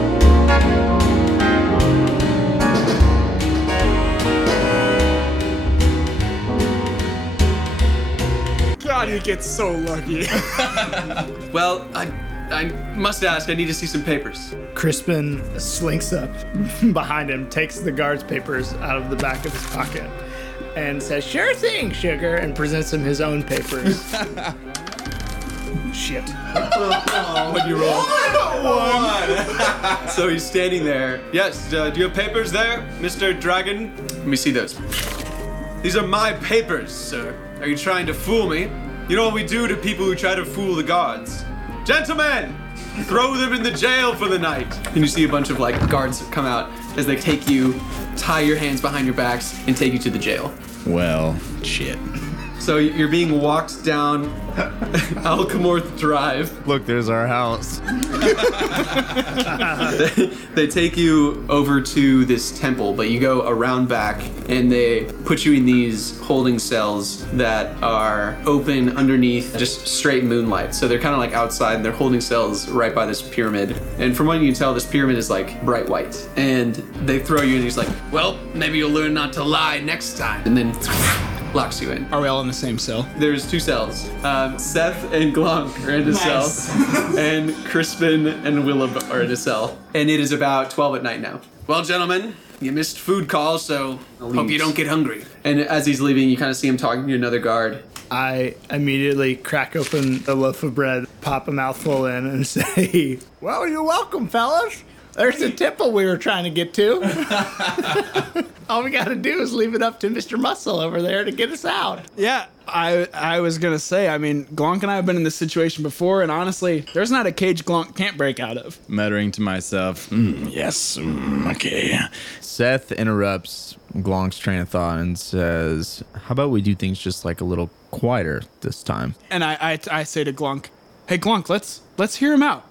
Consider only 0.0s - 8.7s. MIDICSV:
0, 0, Header, 1, 9, 480
1, 0, Start_track
1, 0, Key_signature, -6, "minor"
1, 0, Tempo, 398406
1, 1698, Time_signature, 4, 2, 24, 8
1, 10536, End_track
2, 0, Start_track
2, 0, Title_t, "Trumpet section"
2, 0, Program_c, 0, 61
2, 571, Note_on_c, 0, 73, 88
2, 577, Note_on_c, 0, 65, 93
2, 578, Note_on_c, 0, 80, 98
2, 579, Note_on_c, 0, 70, 90
2, 681, Note_off_c, 0, 73, 0
2, 685, Note_off_c, 0, 65, 0
2, 685, Note_off_c, 0, 80, 0
2, 686, Note_off_c, 0, 70, 0
2, 1678, Note_on_c, 0, 68, 76
2, 1681, Note_on_c, 0, 79, 90
2, 1683, Note_on_c, 0, 65, 80
2, 1683, Note_on_c, 0, 75, 75
2, 1903, Note_off_c, 0, 68, 0
2, 1905, Note_off_c, 0, 79, 0
2, 1906, Note_off_c, 0, 65, 0
2, 1906, Note_off_c, 0, 75, 0
2, 3132, Note_on_c, 0, 70, 65
2, 3132, Note_on_c, 0, 80, 81
2, 3134, Note_on_c, 0, 66, 74
2, 3134, Note_on_c, 0, 74, 66
2, 3351, Note_off_c, 0, 70, 0
2, 3351, Note_off_c, 0, 80, 0
2, 3352, Note_off_c, 0, 74, 0
2, 3353, Note_off_c, 0, 66, 0
2, 10536, End_track
3, 0, Start_track
3, 0, Title_t, "Saxophone section"
3, 0, Program_c, 1, 65
3, 4431, Note_on_c, 1, 63, 79
3, 4437, Note_on_c, 1, 66, 80
3, 4439, Note_on_c, 1, 58, 82
3, 4442, Note_on_c, 1, 73, 93
3, 4572, Note_off_c, 1, 63, 0
3, 4575, Note_off_c, 1, 66, 0
3, 4576, Note_off_c, 1, 58, 0
3, 4578, Note_off_c, 1, 73, 0
3, 4609, Note_on_c, 1, 54, 76
3, 4609, Note_on_c, 1, 63, 76
3, 4611, Note_on_c, 1, 68, 89
3, 4622, Note_on_c, 1, 61, 80
3, 5073, Note_off_c, 1, 54, 0
3, 5073, Note_off_c, 1, 63, 0
3, 5074, Note_off_c, 1, 68, 0
3, 5079, Note_off_c, 1, 61, 0
3, 5095, Note_on_c, 1, 70, 90
3, 5102, Note_on_c, 1, 63, 78
3, 5103, Note_on_c, 1, 54, 76
3, 5103, Note_on_c, 1, 61, 74
3, 5377, Note_off_c, 1, 70, 0
3, 5381, Note_off_c, 1, 54, 0
3, 5381, Note_off_c, 1, 63, 0
3, 5382, Note_off_c, 1, 61, 0
3, 5403, Note_on_c, 1, 55, 83
3, 5410, Note_on_c, 1, 63, 78
3, 5411, Note_on_c, 1, 71, 95
3, 5417, Note_on_c, 1, 61, 81
3, 6461, Note_off_c, 1, 55, 0
3, 6465, Note_off_c, 1, 63, 0
3, 6465, Note_off_c, 1, 71, 0
3, 6469, Note_off_c, 1, 61, 0
3, 10536, End_track
4, 0, Start_track
4, 0, Title_t, "Trombone section"
4, 0, Program_c, 2, 61
4, 101, Note_on_c, 2, 65, 98
4, 102, Note_on_c, 2, 56, 88
4, 102, Note_on_c, 2, 58, 92
4, 108, Note_on_c, 2, 61, 90
4, 581, Note_off_c, 2, 56, 0
4, 581, Note_off_c, 2, 65, 0
4, 582, Note_off_c, 2, 58, 0
4, 584, Note_off_c, 2, 61, 0
4, 736, Note_on_c, 2, 56, 81
4, 737, Note_on_c, 2, 61, 84
4, 738, Note_on_c, 2, 65, 93
4, 740, Note_on_c, 2, 58, 80
4, 1183, Note_off_c, 2, 56, 0
4, 1184, Note_off_c, 2, 61, 0
4, 1184, Note_off_c, 2, 65, 0
4, 1185, Note_off_c, 2, 58, 0
4, 1212, Note_on_c, 2, 56, 76
4, 1216, Note_on_c, 2, 58, 75
4, 1218, Note_on_c, 2, 63, 90
4, 1221, Note_on_c, 2, 61, 78
4, 1669, Note_off_c, 2, 56, 0
4, 1674, Note_off_c, 2, 63, 0
4, 1683, Note_on_c, 2, 56, 79
4, 1688, Note_on_c, 2, 60, 76
4, 1689, Note_on_c, 2, 63, 77
4, 1689, Note_on_c, 2, 65, 89
4, 1697, Note_off_c, 2, 58, 0
4, 1699, Note_off_c, 2, 61, 0
4, 1989, Note_off_c, 2, 56, 0
4, 1992, Note_off_c, 2, 60, 0
4, 1992, Note_off_c, 2, 63, 0
4, 1993, Note_off_c, 2, 65, 0
4, 2020, Note_on_c, 2, 51, 82
4, 2021, Note_on_c, 2, 60, 80
4, 2021, Note_on_c, 2, 67, 98
4, 2024, Note_on_c, 2, 56, 86
4, 2466, Note_off_c, 2, 51, 0
4, 2466, Note_off_c, 2, 67, 0
4, 2467, Note_off_c, 2, 60, 0
4, 2468, Note_off_c, 2, 56, 0
4, 2499, Note_on_c, 2, 56, 71
4, 2499, Note_on_c, 2, 62, 80
4, 2500, Note_on_c, 2, 61, 70
4, 2501, Note_on_c, 2, 54, 70
4, 3458, Note_off_c, 2, 62, 0
4, 3459, Note_off_c, 2, 56, 0
4, 3459, Note_off_c, 2, 61, 0
4, 3460, Note_off_c, 2, 54, 0
4, 10536, End_track
5, 0, Start_track
5, 0, Title_t, "Steel-string acoustic guitar"
5, 0, Program_c, 3, 25
5, 0, Note_on_c, 3, 46, 46
5, 0, Note_on_c, 3, 53, 53
5, 0, Note_on_c, 3, 56, 52
5, 0, Note_on_c, 3, 61, 57
5, 122, Note_off_c, 3, 46, 0
5, 132, Note_off_c, 3, 53, 0
5, 133, Note_off_c, 3, 56, 0
5, 136, Note_off_c, 3, 61, 0
5, 262, Note_on_c, 3, 46, 66
5, 263, Note_on_c, 3, 53, 64
5, 268, Note_on_c, 3, 56, 75
5, 279, Note_on_c, 3, 61, 79
5, 598, Note_off_c, 3, 46, 0
5, 599, Note_off_c, 3, 53, 0
5, 601, Note_off_c, 3, 56, 0
5, 607, Note_off_c, 3, 61, 0
5, 720, Note_on_c, 3, 46, 49
5, 728, Note_on_c, 3, 53, 53
5, 742, Note_on_c, 3, 56, 54
5, 750, Note_on_c, 3, 61, 59
5, 1067, Note_off_c, 3, 46, 0
5, 1071, Note_off_c, 3, 53, 0
5, 1078, Note_off_c, 3, 56, 0
5, 1082, Note_off_c, 3, 61, 0
5, 1212, Note_on_c, 3, 46, 68
5, 1223, Note_on_c, 3, 53, 67
5, 1229, Note_on_c, 3, 56, 65
5, 1231, Note_on_c, 3, 61, 69
5, 1553, Note_off_c, 3, 46, 0
5, 1558, Note_off_c, 3, 53, 0
5, 1561, Note_off_c, 3, 56, 0
5, 1562, Note_off_c, 3, 61, 0
5, 1677, Note_on_c, 3, 53, 51
5, 1689, Note_on_c, 3, 56, 53
5, 1694, Note_on_c, 3, 63, 51
5, 1697, Note_on_c, 3, 67, 54
5, 2025, Note_off_c, 3, 53, 0
5, 2031, Note_off_c, 3, 56, 0
5, 2034, Note_off_c, 3, 63, 0
5, 2035, Note_off_c, 3, 67, 0
5, 2190, Note_on_c, 3, 53, 65
5, 2193, Note_on_c, 3, 56, 70
5, 2193, Note_on_c, 3, 63, 66
5, 2205, Note_on_c, 3, 67, 66
5, 2521, Note_off_c, 3, 53, 0
5, 2523, Note_off_c, 3, 56, 0
5, 2523, Note_off_c, 3, 63, 0
5, 2529, Note_off_c, 3, 67, 0
5, 2660, Note_on_c, 3, 46, 46
5, 2669, Note_on_c, 3, 54, 51
5, 2676, Note_on_c, 3, 62, 55
5, 2677, Note_on_c, 3, 56, 53
5, 2996, Note_off_c, 3, 46, 0
5, 3001, Note_off_c, 3, 54, 0
5, 3004, Note_off_c, 3, 62, 0
5, 3005, Note_off_c, 3, 56, 0
5, 3140, Note_on_c, 3, 54, 74
5, 3141, Note_on_c, 3, 46, 70
5, 3152, Note_on_c, 3, 56, 80
5, 3157, Note_on_c, 3, 62, 84
5, 3477, Note_off_c, 3, 46, 0
5, 3477, Note_off_c, 3, 54, 0
5, 3482, Note_off_c, 3, 56, 0
5, 3485, Note_off_c, 3, 62, 0
5, 3608, Note_on_c, 3, 51, 50
5, 3622, Note_on_c, 3, 58, 52
5, 3631, Note_on_c, 3, 61, 52
5, 3639, Note_on_c, 3, 66, 56
5, 3950, Note_off_c, 3, 51, 0
5, 3957, Note_off_c, 3, 58, 0
5, 3962, Note_off_c, 3, 61, 0
5, 3966, Note_off_c, 3, 66, 0
5, 4083, Note_on_c, 3, 51, 70
5, 4092, Note_on_c, 3, 58, 72
5, 4101, Note_on_c, 3, 61, 77
5, 4101, Note_on_c, 3, 66, 79
5, 4428, Note_off_c, 3, 51, 0
5, 4432, Note_off_c, 3, 58, 0
5, 4437, Note_off_c, 3, 61, 0
5, 4437, Note_off_c, 3, 66, 0
5, 4583, Note_on_c, 3, 51, 43
5, 4588, Note_on_c, 3, 58, 46
5, 4599, Note_on_c, 3, 61, 49
5, 4611, Note_on_c, 3, 66, 52
5, 4918, Note_off_c, 3, 51, 0
5, 4921, Note_off_c, 3, 58, 0
5, 4926, Note_off_c, 3, 61, 0
5, 4932, Note_off_c, 3, 66, 0
5, 5063, Note_on_c, 3, 58, 63
5, 5064, Note_on_c, 3, 51, 57
5, 5074, Note_on_c, 3, 61, 72
5, 5080, Note_on_c, 3, 66, 72
5, 5398, Note_off_c, 3, 58, 0
5, 5399, Note_off_c, 3, 51, 0
5, 5404, Note_off_c, 3, 61, 0
5, 5407, Note_off_c, 3, 66, 0
5, 5557, Note_on_c, 3, 51, 49
5, 5558, Note_on_c, 3, 59, 49
5, 5571, Note_on_c, 3, 61, 50
5, 5574, Note_on_c, 3, 67, 57
5, 5886, Note_off_c, 3, 51, 0
5, 5886, Note_off_c, 3, 59, 0
5, 5893, Note_off_c, 3, 61, 0
5, 5894, Note_off_c, 3, 67, 0
5, 6011, Note_on_c, 3, 51, 68
5, 6011, Note_on_c, 3, 59, 71
5, 6021, Note_on_c, 3, 67, 77
5, 6024, Note_on_c, 3, 61, 72
5, 6352, Note_off_c, 3, 51, 0
5, 6352, Note_off_c, 3, 59, 0
5, 6358, Note_off_c, 3, 67, 0
5, 6359, Note_off_c, 3, 61, 0
5, 6498, Note_on_c, 3, 51, 50
5, 6501, Note_on_c, 3, 59, 57
5, 6514, Note_on_c, 3, 61, 59
5, 6517, Note_on_c, 3, 67, 55
5, 6836, Note_off_c, 3, 51, 0
5, 6838, Note_off_c, 3, 59, 0
5, 6844, Note_off_c, 3, 61, 0
5, 6846, Note_off_c, 3, 67, 0
5, 6970, Note_on_c, 3, 51, 71
5, 6986, Note_on_c, 3, 59, 76
5, 6986, Note_on_c, 3, 61, 76
5, 6992, Note_on_c, 3, 67, 74
5, 7312, Note_off_c, 3, 51, 0
5, 7320, Note_off_c, 3, 59, 0
5, 7320, Note_off_c, 3, 61, 0
5, 7323, Note_off_c, 3, 67, 0
5, 7455, Note_on_c, 3, 56, 50
5, 7463, Note_on_c, 3, 59, 54
5, 7477, Note_on_c, 3, 66, 59
5, 7485, Note_on_c, 3, 70, 63
5, 7795, Note_off_c, 3, 56, 0
5, 7799, Note_off_c, 3, 59, 0
5, 7806, Note_off_c, 3, 66, 0
5, 7810, Note_off_c, 3, 70, 0
5, 7934, Note_on_c, 3, 56, 73
5, 7935, Note_on_c, 3, 59, 67
5, 7942, Note_on_c, 3, 66, 76
5, 7953, Note_on_c, 3, 70, 80
5, 8275, Note_off_c, 3, 56, 0
5, 8275, Note_off_c, 3, 59, 0
5, 8279, Note_off_c, 3, 66, 0
5, 8284, Note_off_c, 3, 70, 0
5, 8413, Note_on_c, 3, 56, 53
5, 8420, Note_on_c, 3, 66, 51
5, 8421, Note_on_c, 3, 59, 53
5, 8438, Note_on_c, 3, 70, 60
5, 8754, Note_off_c, 3, 56, 0
5, 8758, Note_off_c, 3, 59, 0
5, 8758, Note_off_c, 3, 66, 0
5, 8767, Note_off_c, 3, 70, 0
5, 8907, Note_on_c, 3, 56, 67
5, 8913, Note_on_c, 3, 59, 71
5, 8920, Note_on_c, 3, 70, 72
5, 8921, Note_on_c, 3, 66, 81
5, 9241, Note_off_c, 3, 56, 0
5, 9245, Note_off_c, 3, 59, 0
5, 9248, Note_off_c, 3, 66, 0
5, 9248, Note_off_c, 3, 70, 0
5, 9407, Note_on_c, 3, 49, 52
5, 9412, Note_on_c, 3, 59, 52
5, 9419, Note_on_c, 3, 65, 55
5, 9428, Note_on_c, 3, 70, 60
5, 9731, Note_off_c, 3, 49, 0
5, 9734, Note_off_c, 3, 59, 0
5, 9738, Note_off_c, 3, 65, 0
5, 9742, Note_off_c, 3, 70, 0
5, 9870, Note_on_c, 3, 49, 65
5, 9878, Note_on_c, 3, 59, 69
5, 9885, Note_on_c, 3, 65, 73
5, 9885, Note_on_c, 3, 70, 79
5, 10203, Note_off_c, 3, 49, 0
5, 10207, Note_off_c, 3, 59, 0
5, 10211, Note_off_c, 3, 65, 0
5, 10211, Note_off_c, 3, 70, 0
5, 10341, Note_on_c, 3, 49, 50
5, 10356, Note_on_c, 3, 59, 50
5, 10363, Note_on_c, 3, 65, 53
5, 10371, Note_on_c, 3, 70, 59
5, 10536, Note_off_c, 3, 49, 0
5, 10536, Note_off_c, 3, 59, 0
5, 10536, Note_off_c, 3, 65, 0
5, 10536, Note_off_c, 3, 70, 0
5, 10536, End_track
6, 0, Start_track
6, 0, Title_t, "Grand piano"
6, 0, Program_c, 4, 0
6, 255, Note_on_c, 4, 53, 57
6, 260, Note_on_c, 4, 56, 57
6, 266, Note_on_c, 4, 58, 52
6, 276, Note_on_c, 4, 61, 56
6, 277, Note_on_c, 4, 65, 65
6, 547, Note_off_c, 4, 53, 0
6, 549, Note_off_c, 4, 56, 0
6, 552, Note_off_c, 4, 58, 0
6, 557, Note_off_c, 4, 61, 0
6, 558, Note_off_c, 4, 65, 0
6, 1056, Note_on_c, 4, 56, 58
6, 1057, Note_on_c, 4, 53, 65
6, 1069, Note_on_c, 4, 58, 61
6, 1070, Note_on_c, 4, 61, 59
6, 1070, Note_on_c, 4, 65, 68
6, 1200, Note_off_c, 4, 56, 0
6, 1201, Note_off_c, 4, 53, 0
6, 1207, Note_off_c, 4, 58, 0
6, 1207, Note_off_c, 4, 61, 0
6, 1207, Note_off_c, 4, 65, 0
6, 2013, Note_on_c, 4, 53, 53
6, 2020, Note_on_c, 4, 60, 51
6, 2022, Note_on_c, 4, 56, 48
6, 2028, Note_on_c, 4, 63, 48
6, 2035, Note_on_c, 4, 67, 59
6, 2622, Note_off_c, 4, 53, 0
6, 2626, Note_off_c, 4, 56, 0
6, 2626, Note_off_c, 4, 60, 0
6, 2630, Note_off_c, 4, 63, 0
6, 2633, Note_off_c, 4, 67, 0
6, 3121, Note_on_c, 4, 50, 57
6, 3129, Note_on_c, 4, 56, 54
6, 3133, Note_on_c, 4, 58, 52
6, 3135, Note_on_c, 4, 61, 52
6, 3153, Note_on_c, 4, 66, 64
6, 3419, Note_off_c, 4, 50, 0
6, 3423, Note_off_c, 4, 56, 0
6, 3425, Note_off_c, 4, 58, 0
6, 3426, Note_off_c, 4, 61, 0
6, 3435, Note_off_c, 4, 66, 0
6, 3599, Note_on_c, 4, 51, 55
6, 3610, Note_on_c, 4, 54, 51
6, 3612, Note_on_c, 4, 58, 52
6, 3617, Note_on_c, 4, 61, 51
6, 3624, Note_on_c, 4, 65, 60
6, 4953, Note_off_c, 4, 51, 0
6, 4959, Note_off_c, 4, 54, 0
6, 4960, Note_off_c, 4, 58, 0
6, 4963, Note_off_c, 4, 61, 0
6, 4966, Note_off_c, 4, 65, 0
6, 5540, Note_on_c, 4, 55, 50
6, 5554, Note_on_c, 4, 59, 45
6, 5559, Note_on_c, 4, 61, 46
6, 5569, Note_on_c, 4, 63, 55
6, 6885, Note_off_c, 4, 55, 0
6, 6892, Note_off_c, 4, 59, 0
6, 6894, Note_off_c, 4, 61, 0
6, 6899, Note_off_c, 4, 63, 0
6, 7788, Note_on_c, 4, 56, 58
6, 7796, Note_on_c, 4, 58, 57
6, 7801, Note_on_c, 4, 59, 55
6, 7809, Note_on_c, 4, 63, 54
6, 7819, Note_on_c, 4, 66, 64
6, 8391, Note_off_c, 4, 56, 0
6, 8395, Note_off_c, 4, 58, 0
6, 8397, Note_off_c, 4, 59, 0
6, 8401, Note_off_c, 4, 63, 0
6, 8407, Note_off_c, 4, 66, 0
6, 10536, End_track
7, 0, Start_track
7, 0, Title_t, "Upright bass"
7, 0, Program_c, 5, 32
7, 0, Note_on_c, 5, 34, 83
7, 239, Note_off_c, 5, 34, 0
7, 257, Note_on_c, 5, 37, 93
7, 720, Note_off_c, 5, 37, 0
7, 727, Note_on_c, 5, 41, 84
7, 1032, Note_off_c, 5, 41, 0
7, 1205, Note_on_c, 5, 42, 92
7, 1669, Note_off_c, 5, 42, 0
7, 1676, Note_on_c, 5, 41, 81
7, 2147, Note_off_c, 5, 41, 0
7, 2154, Note_on_c, 5, 48, 91
7, 2631, Note_off_c, 5, 48, 0
7, 2640, Note_on_c, 5, 46, 84
7, 3113, Note_off_c, 5, 46, 0
7, 3123, Note_on_c, 5, 49, 90
7, 3595, Note_off_c, 5, 49, 0
7, 3614, Note_on_c, 5, 42, 80
7, 4081, Note_off_c, 5, 42, 0
7, 4086, Note_on_c, 5, 37, 87
7, 4557, Note_off_c, 5, 37, 0
7, 4568, Note_on_c, 5, 30, 82
7, 5031, Note_off_c, 5, 30, 0
7, 5038, Note_on_c, 5, 32, 84
7, 5513, Note_off_c, 5, 32, 0
7, 5521, Note_on_c, 5, 34, 77
7, 5994, Note_off_c, 5, 34, 0
7, 6004, Note_on_c, 5, 37, 87
7, 6476, Note_off_c, 5, 37, 0
7, 6485, Note_on_c, 5, 41, 81
7, 6954, Note_off_c, 5, 41, 0
7, 6961, Note_on_c, 5, 39, 86
7, 7435, Note_off_c, 5, 39, 0
7, 7449, Note_on_c, 5, 44, 85
7, 7753, Note_off_c, 5, 44, 0
7, 7929, Note_on_c, 5, 42, 90
7, 8400, Note_off_c, 5, 42, 0
7, 8413, Note_on_c, 5, 41, 81
7, 8882, Note_off_c, 5, 41, 0
7, 8903, Note_on_c, 5, 39, 92
7, 9367, Note_off_c, 5, 39, 0
7, 9387, Note_on_c, 5, 37, 81
7, 9849, Note_off_c, 5, 37, 0
7, 9866, Note_on_c, 5, 35, 91
7, 10329, Note_off_c, 5, 35, 0
7, 10344, Note_on_c, 5, 39, 80
7, 10536, Note_off_c, 5, 39, 0
7, 10536, End_track
8, 0, Start_track
8, 0, Title_t, "Muted upright bass strokes"
8, 1045, Note_on_c, 9, 29, 44
8, 1166, Note_off_c, 9, 29, 0
8, 7778, Note_on_c, 9, 29, 40
8, 7898, Note_off_c, 9, 29, 0
8, 10536, End_track
9, 0, Start_track
9, 0, Title_t, "Drums"
9, 247, Note_on_c, 9, 44, 52
9, 247, Note_on_c, 9, 51, 69
9, 368, Note_off_c, 9, 44, 0
9, 368, Note_off_c, 9, 51, 0
9, 579, Note_on_c, 9, 51, 46
9, 699, Note_off_c, 9, 51, 0
9, 733, Note_on_c, 9, 51, 61
9, 853, Note_off_c, 9, 51, 0
9, 1204, Note_on_c, 9, 44, 62
9, 1204, Note_on_c, 9, 51, 73
9, 1325, Note_off_c, 9, 44, 0
9, 1325, Note_off_c, 9, 51, 0
9, 1532, Note_on_c, 9, 51, 49
9, 1653, Note_off_c, 9, 51, 0
9, 1685, Note_on_c, 9, 51, 63
9, 1806, Note_off_c, 9, 51, 0
9, 2167, Note_on_c, 9, 44, 67
9, 2167, Note_on_c, 9, 51, 65
9, 2287, Note_off_c, 9, 44, 0
9, 2287, Note_off_c, 9, 51, 0
9, 2495, Note_on_c, 9, 51, 48
9, 2615, Note_off_c, 9, 51, 0
9, 2648, Note_on_c, 9, 51, 69
9, 2768, Note_off_c, 9, 51, 0
9, 3127, Note_on_c, 9, 44, 60
9, 3247, Note_off_c, 9, 44, 0
9, 3292, Note_on_c, 9, 38, 64
9, 3412, Note_off_c, 9, 38, 0
9, 3450, Note_on_c, 9, 38, 87
9, 3570, Note_off_c, 9, 38, 0
9, 3615, Note_on_c, 9, 49, 74
9, 3616, Note_on_c, 9, 36, 69
9, 3735, Note_off_c, 9, 49, 0
9, 3736, Note_off_c, 9, 36, 0
9, 4100, Note_on_c, 9, 44, 52
9, 4100, Note_on_c, 9, 51, 64
9, 4220, Note_off_c, 9, 44, 0
9, 4220, Note_off_c, 9, 51, 0
9, 4258, Note_on_c, 9, 38, 28
9, 4378, Note_off_c, 9, 38, 0
9, 4419, Note_on_c, 9, 38, 41
9, 4540, Note_off_c, 9, 38, 0
9, 4571, Note_on_c, 9, 51, 61
9, 4691, Note_off_c, 9, 51, 0
9, 5051, Note_on_c, 9, 44, 60
9, 5051, Note_on_c, 9, 51, 69
9, 5172, Note_off_c, 9, 44, 0
9, 5172, Note_off_c, 9, 51, 0
9, 5377, Note_on_c, 9, 38, 78
9, 5377, Note_on_c, 9, 51, 66
9, 5498, Note_off_c, 9, 38, 0
9, 5498, Note_off_c, 9, 51, 0
9, 6017, Note_on_c, 9, 44, 48
9, 6017, Note_on_c, 9, 51, 69
9, 6138, Note_off_c, 9, 44, 0
9, 6138, Note_off_c, 9, 51, 0
9, 6510, Note_on_c, 9, 51, 58
9, 6630, Note_off_c, 9, 51, 0
9, 6826, Note_on_c, 9, 36, 58
9, 6947, Note_off_c, 9, 36, 0
9, 6991, Note_on_c, 9, 44, 62
9, 6991, Note_on_c, 9, 51, 71
9, 7111, Note_off_c, 9, 44, 0
9, 7111, Note_off_c, 9, 51, 0
9, 7308, Note_on_c, 9, 51, 45
9, 7428, Note_off_c, 9, 51, 0
9, 7472, Note_on_c, 9, 51, 58
9, 7592, Note_off_c, 9, 51, 0
9, 7951, Note_on_c, 9, 44, 58
9, 7951, Note_on_c, 9, 51, 60
9, 8071, Note_off_c, 9, 44, 0
9, 8071, Note_off_c, 9, 51, 0
9, 8267, Note_on_c, 9, 51, 46
9, 8388, Note_off_c, 9, 51, 0
9, 8424, Note_on_c, 9, 51, 60
9, 8544, Note_off_c, 9, 51, 0
9, 8905, Note_on_c, 9, 44, 65
9, 8905, Note_on_c, 9, 51, 76
9, 9026, Note_off_c, 9, 44, 0
9, 9026, Note_off_c, 9, 51, 0
9, 9227, Note_on_c, 9, 51, 46
9, 9348, Note_off_c, 9, 51, 0
9, 9385, Note_on_c, 9, 51, 63
9, 9505, Note_off_c, 9, 51, 0
9, 9863, Note_on_c, 9, 44, 56
9, 9863, Note_on_c, 9, 51, 64
9, 9983, Note_off_c, 9, 44, 0
9, 9983, Note_off_c, 9, 51, 0
9, 10195, Note_on_c, 9, 51, 47
9, 10315, Note_off_c, 9, 51, 0
9, 10343, Note_on_c, 9, 51, 65
9, 10463, Note_off_c, 9, 51, 0
9, 10536, End_track
0, 0, End_of_file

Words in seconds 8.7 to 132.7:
God, he gets so lucky. Well, I, I must ask. I need to see some papers. Crispin slinks up behind him, takes the guard's papers out of the back of his pocket, and says, Sure thing, sugar, and presents him his own papers. Shit. What you roll? One. so he's standing there. Yes. Uh, do you have papers there, Mr. Dragon? Let me see those. These are my papers, sir. Are you trying to fool me? You know what we do to people who try to fool the gods? Gentlemen, throw them in the jail for the night. And you see a bunch of like guards come out as they take you, tie your hands behind your backs, and take you to the jail. Well, shit. So you're being walked down Alcamorth Drive. Look, there's our house. they take you over to this temple, but you go around back and they put you in these holding cells that are open underneath just straight moonlight. So they're kind of like outside and they're holding cells right by this pyramid. And from what you can tell, this pyramid is like bright white. And they throw you in, he's like, well, maybe you'll learn not to lie next time. And then locks you in. Are we all in the same cell? There's two cells. Um, Seth and Glonk are in a cell, and Crispin and Willem are in a cell. And it is about 12 at night now. Well, gentlemen, you missed food call, so hope you don't get hungry. And as he's leaving, you kind of see him talking to another guard. I immediately crack open a loaf of bread, pop a mouthful in, and say, Well, you're welcome, fellas. There's the temple we were trying to get to. All we gotta do is leave it up to Mr. Muscle over there to get us out. Yeah, I I was gonna say. I mean, Glonk and I have been in this situation before, and honestly, there's not a cage Glonk can't break out of. Muttering to myself, "Mm, yes, mm, okay. Seth interrupts Glonk's train of thought and says, How about we do things just like a little quieter this time? And I I, I say to Glonk, Hey Glonk, let's let's hear him out.